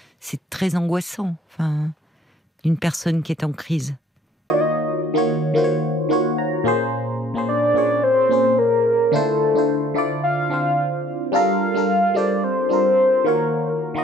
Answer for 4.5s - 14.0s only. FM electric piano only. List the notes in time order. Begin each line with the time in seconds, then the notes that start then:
Already playing: D#3 A#3 F4 F#4 C#5
5.14 D#3 A#3 F4 F#4
5.18 C#5
5.54 D#3 A#3 F4 F#4
5.58 C5
5.64 C#5
6.09 D#3 A#3 F4 F#4 F#5
6.13 C#5
6.38 A#5
6.64 A#2 A#3 C#4 G#4 C5
7.34 A#2 A#3 C#4 G#4
7.38 C5
7.74 A#2 A#3 C#4 G#4 C#5
8.29 A#2 A#3 C#4 G#4 C5
9.12 D3 D4 E4 F4 C5
9.55 D3 D4 E4 F4 C5
9.94 D3 D4 E4 F4 D5
10.49 D3 C4 D4 F4
10.54 C5
11.32 G3 D4 F4 A4 A#4
11.74 G3 D4 F4 A4
11.78 A#4
12.14 G3 D4 F4 A4
12.18 C5
12.69 G3 D4 F4 A4
12.73 A#4
13.24 D#3 A#3 F4 F#4 C#5
13.94 D#3 A#3 F4 F#4
13.98 D#5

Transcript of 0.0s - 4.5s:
C'est très angoissant, enfin, une personne qui est en crise.